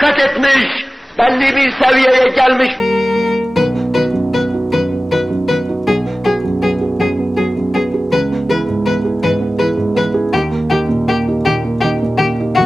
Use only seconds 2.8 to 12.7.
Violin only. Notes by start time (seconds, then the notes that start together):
Already playing: A#4
3.56 B4
3.94 B4
4.34 B4
4.72 B4
5.11 B4
5.48 B4
5.87 G#4
6.25 G#4
6.62 G#4
7.00 G#4
7.37 G#4
7.74 G#4
8.12 B4
8.50 B4
8.86 B4
9.23 B4
9.59 B4
9.96 B4
10.33 G4
10.70 G4
11.09 G4
11.45 G4
11.81 G4
12.18 G4
12.55 F#4